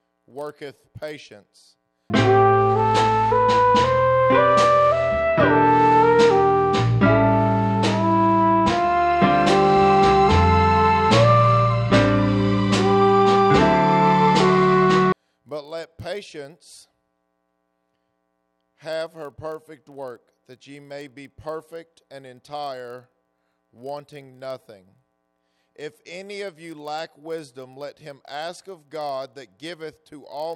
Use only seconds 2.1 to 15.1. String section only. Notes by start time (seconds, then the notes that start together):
8.68 G4 F5 C6 E6
11.87 C5 B5 D6
13.51 F#4 E5 C6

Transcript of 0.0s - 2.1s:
worketh patience.